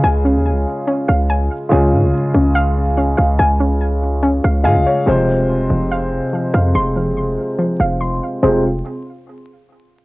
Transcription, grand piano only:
\new Staff \with { instrumentName = "Grand piano" } { \time 4/4 \key f \minor \tempo 4 = 143 << { r1 | r1 | r2. f''8 des''8 | r1 |
r1 | r1 | } \\ { <des aes f' aes'>1 | <des aes f' aes'>1~ | <des aes f' aes'>2. <des aes f' aes'>4 | <c aes f' c''>1~ |
<c aes f' c''>1 | <c aes f' c''>8 r2. r8 | } >> }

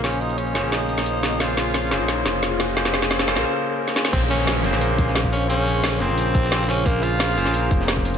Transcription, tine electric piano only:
\new Staff \with { instrumentName = "Tine electric piano" } { \time 4/4 \key bes \minor \tempo 4 = 176 <bes des' aes' c''>4. <bes des' aes' c''>2~ <bes des' aes' c''>8 | <bes des' aes' c''>4. <bes des' aes' c''>2~ <bes des' aes' c''>8 | <bes des' aes' c''>4. <bes des' aes' c''>8 r2 | <bes des' aes' c''>4. <bes des' aes' c''>2~ <bes des' aes' c''>8 |
<bes des' aes' c''>4. <des bes aes' c''>2~ <des bes aes' c''>8 | <bes des' aes' c''>4. <bes des' aes' c''>2~ <bes des' aes' c''>8 | }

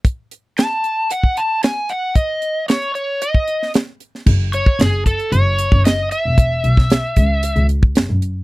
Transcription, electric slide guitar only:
\new Staff \with { instrumentName = "Electric slide guitar" } { \time 4/4 \key fis \dorian \tempo 4 = 114 r4 a''4 fis''8 a''8 gis''8 fis''8 | dis''4 cis''8 cis''8 dis''4 r4 | r8 cis''8 gis'8 a'8 cis''4 dis''8 e''8~ | e''2~ e''8 r4. | }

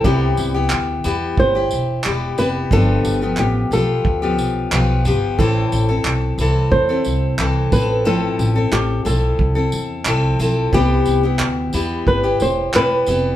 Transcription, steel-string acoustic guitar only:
\new Staff \with { instrumentName = "Steel-string acoustic guitar" } { \time 4/4 \key c \major \tempo 4 = 90 <c g b e' g'>8. <b e' g'>8. <g b e' g'>8. <e' g'>8. <g b e' g'>8 <g b e' g'>8 | <g, d f b f' g'>8. <f b f' g'>8. <f b f' g'>8. <f b f' g'>8. <f b f' g'>8 <f b f' g'>8 | <a, e c' e' a'>8. <c' e' a'>8. <e c' e' a'>8. <c' e' a'>8. <e c' e' a'>8 <f c' e' a'>8 | <a, f c' e' a'>8. <c' e' a'>8. <f c' e' a'>8. <c' e' a'>8. <f c' e' a'>8 <f c' e' a'>8 |
<c g b e' g'>8. <b e' g'>8. <g b e' g'>8. <e' g'>8. <g b e' g'>8 <g b e' g'>8 | }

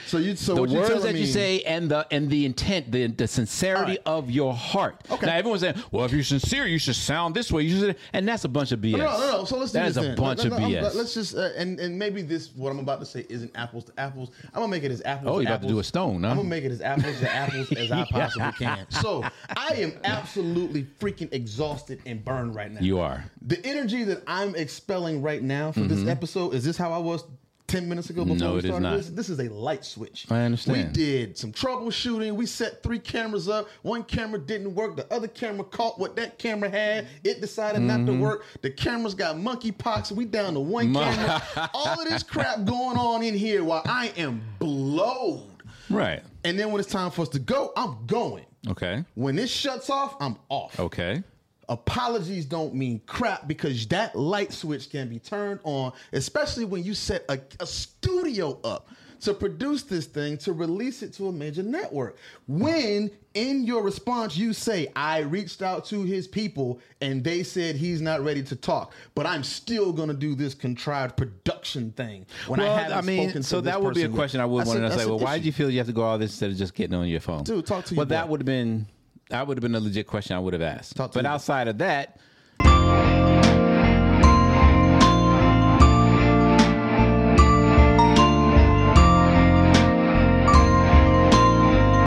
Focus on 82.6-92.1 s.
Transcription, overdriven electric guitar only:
\new Staff \with { instrumentName = "Overdriven electric guitar" } { \clef bass \time 4/4 \key f \mixolydian \tempo 4 = 76 <f, c ees bes c'>4 <c ees bes c'>4 <f, c ees bes c'>2 | <bes, f a d'>2 <bes, f a d'>2 | <f, c ees bes c'>4 <c ees bes c'>4 <f, c ees bes c'>2 | }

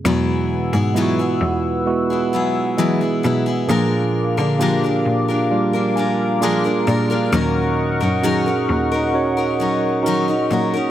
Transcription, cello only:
\new Staff \with { instrumentName = "Cello" } { \clef bass \time 4/4 \key e \lydian \tempo 4 = 66 e,8. gis,8. e,2 b,8 | ais,8. d8. ais,2 ais,8 | dis,8. fis,8. dis,2 ais,8 | }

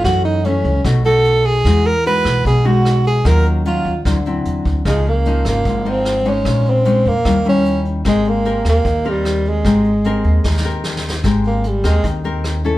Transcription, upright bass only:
\new Staff \with { instrumentName = "Upright bass" } { \clef bass \time 4/4 \key aes \major \tempo 4 = 150 ges,4. des,8 b,,2 | e,4. b,,8 b,,2 | ees,4. ees,8 d,4 e,8 d,8 | des,4. aes,,8 aes,,2 |
bes,,4. f,8 ees,2 | aes,,4. ees,8 ees,2 | aes,,4. ees,8 ees,2 | aes,,4. ees,8 ees,2 | }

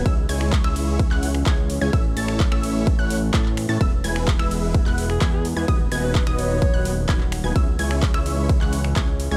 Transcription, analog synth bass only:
\new Staff \with { instrumentName = "Analog synth bass" } { \clef bass \time 4/4 \key cis \minor \tempo 4 = 128 cis,8 cis,8. cis,4 cis,8. cis,8. cis,16 | a,,8 a,,8. a,,4 a,,8. a,8. a,16 | e,,8 e,,8. e,,4 e,,8. e,8. e,16 | dis,,8 dis,,8. dis,,4 dis,,8. dis,,8. dis,,16 |
cis,8 cis,8. cis,4 cis,8. cis,8. cis,16 | }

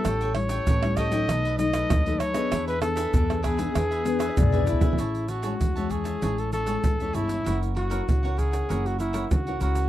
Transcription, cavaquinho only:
\new Staff \with { instrumentName = "Cavaquinho" } { \time 4/4 \key a \major \tempo 4 = 97 <g' a' cis'' g''>16 <a' cis'' g''>16 r16 <a' cis'' g''>16 <g' a' cis'' g''>8 <g' a' cis'' g''>16 <a' cis'' g''>16 <dis' a' b' dis''>16 <a' b' dis''>16 r16 <a' b' dis''>8 <a' b' dis''>16 <dis' a' b' dis''>16 <a' b' dis''>16 | <d' gis' b' e''>16 <gis' b' e''>16 r16 <gis' b' e''>16 <d' gis' b' e''>8 <d' gis' b' e''>16 <gis' b' e''>16 <d' gis' b' e''>16 <gis' b' e''>16 r16 <gis' b' e''>8 <gis' b' e''>16 <d' gis' b' e''>16 <gis' b' e''>16 | <gis' cis'' e'' a''>8 <gis' cis'' e'' a''>16 <gis' cis'' e'' a''>16 r16 <cis'' e'' a''>16 <gis' cis'' e'' a''>16 <cis'' e'' a''>16 <gis' cis'' e'' a''>8 <gis' cis'' e'' a''>16 <gis' cis'' e'' a''>16 r16 <cis'' e'' a''>16 <gis' cis'' e'' a''>16 <cis'' e'' a''>16 | <e' ais' cis'' fis''>8 <e' ais' cis'' fis''>16 <e' ais' cis'' fis''>16 r16 <ais' cis'' fis''>16 <e' ais' cis'' fis''>16 <ais' cis'' fis''>16 <e' ais' cis'' fis''>8 <e' ais' cis'' fis''>16 <e' ais' cis'' fis''>16 r16 <ais' cis'' fis''>16 <e' ais' cis'' fis''>16 <ais' cis'' fis''>16 | }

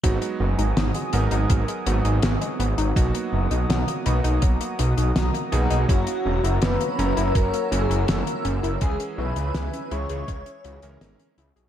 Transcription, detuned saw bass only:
\new Staff \with { instrumentName = "Detuned saw bass" } { \clef bass \time 4/4 \key gis \minor \tempo 4 = 82 gis,,16 r16 fis,,16 gis,,16 gis,,16 r16 gis,,16 gis,,16 gis,,16 r16 gis,,16 gis,,16 gis,,16 r16 gis,,16 gis,,16 | b,,16 r16 fis,,16 b,,16 b,,16 r16 b,,16 b,,16 b,,16 r16 b,,16 b,,16 b,,16 r16 b,,16 b,,16 | fis,,16 r16 e,,16 fis,,16 fis,,16 r16 fis,,16 fis,,16 fis,,16 r16 fis,,16 fis,,16 fis,,16 r16 fis,,16 fis,,16 | cis,16 r16 b,,16 cis,16 cis,16 r16 cis,16 cis,16 cis,16 r16 cis,16 cis,16 gis,,16 r16 cis,16 b,,16 | }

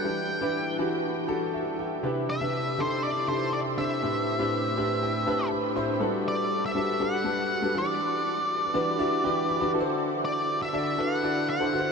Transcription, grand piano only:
\new Staff \with { instrumentName = "Grand piano" } { \time 4/4 \key e \minor \tempo 4 = 121 << { r2. e''8 <e'' g''>8~ | <e'' g''>8 r2. r8 | r4. e''8 g''8 a''8 b''8 c'''8 | r1 |
r4. d''8 e''8 g''8 b''8 a''8 | r1 | } \\ { <e d' e' g' b'>8. <e d' e' g' b'>8. <e d' fis' g' b'>4 <e d' fis' g' a'>4 r8 | <c d' e' g' b'>8. <c d' e' g' b'>8. <c d' dis' e' g' a'>4 <c d' e' g' a'>4 <c d' e' g' c''>8 | <a, c' d' e' g' b'>8. <a, c' d' e' g' b'>8. <a, c' d' e' g' b'>4 <a, c' d' e' g' b'>4 <a, c' d' e' g' c''>8 | <g d' fis' a' b'>4~ <g d' fis' a' b'>16 r16 <g d' fis' a' b'>8 <g d' fis' a' b'>8 <g d' fis' a' b'>8. <g d' fis' a' b'>16 <e d' fis' g' b'>8~ |
<e d' fis' g' b'>4~ <e d' fis' g' b'>16 r16 <e d' fis' g' b'>8 <e d' fis' g' d''>8 <e d' fis' g' b'>8. <e d' fis' g' b'>16 <d e' fis' a' b' c''>8~ | <d e' fis' a' b' c''>4~ <d e' fis' a' b' c''>16 r16 <d e' fis' a' d''>8 <d e' fis' a' b'>8 <d e' fis' a' d''>8. <d e' fis' a' c''>16 <d e' fis' a' b' c''>8 | } >> }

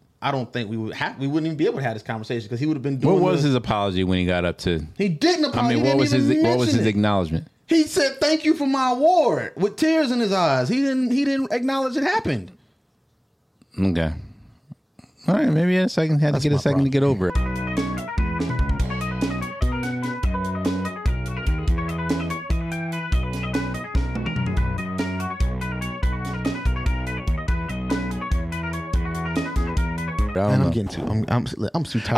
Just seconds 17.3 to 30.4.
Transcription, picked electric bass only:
\new Staff \with { instrumentName = "Picked electric bass" } { \clef bass \time 7/8 \key b \major \tempo 4 = 145 b,,2 e,4 cis,8 | b,,2 b,4. | fis,2 b,,4 dis,8 | e,2 e4. |
b,,2 b,,4 fis,8 | b,,8 fis,4. b,,4. | b,,4. b,,8 b,,4 dis,16 r16 | e,8 b,,4. e,4. |
e,4. e,8 e,4 gis,16 r16 | }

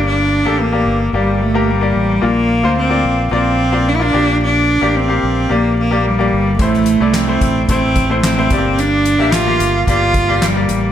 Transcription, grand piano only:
<<
  \new Staff \with { instrumentName = "Grand piano" } { \time 4/4 \key g \dorian \tempo 4 = 110 <bes g' d''>8 r16 <bes g' a'>8 <bes g' d''>8. <bes g' d''>8. <bes g' bes'>8 <bes g' d''>8. | <bes f' d''>8. <bes f' c''>8 <bes f' d''>8. <bes f' d''>8. <bes f' d''>8 <bes f' d''>16 <bes g' d''>8~ | <bes g' d''>8 r16 <bes g' d''>8 <bes g' f''>8. <bes g' d''>8. <bes g' d''>8 <bes g' d''>8. | <a e' c''>8. <a e' d''>8 <a e' c''>8. <a e' c''>8. <a e' c''>8 <a e' c''>16 <a bes g' d''>8~ |
<a bes g' d''>8 r16 <bes g' e''>8 <bes g' f''>8. <bes g' d''>8. <bes g' d''>8 <bes g' d''>8. | }
  \new Staff \with { instrumentName = "Grand piano" } { \clef bass \time 4/4 \key g \dorian g,4 r2. | bes,4. r2 bes,8~ | bes,4 r2. | a,4. r2 g,8~ |
g,4 r2. | }
>>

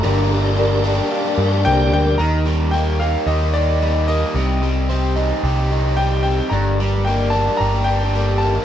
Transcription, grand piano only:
\new Staff \with { instrumentName = "Grand piano" } { \time 4/4 \key g \minor \tempo 4 = 111 bes''2. g''8 g''8 | bes''4 g''8 f''8 ees''8 d''4 ees''8~ | ees''2. g''8 g''8 | bes''4 g''8 a''8 bes''8 g''4 a''8 | }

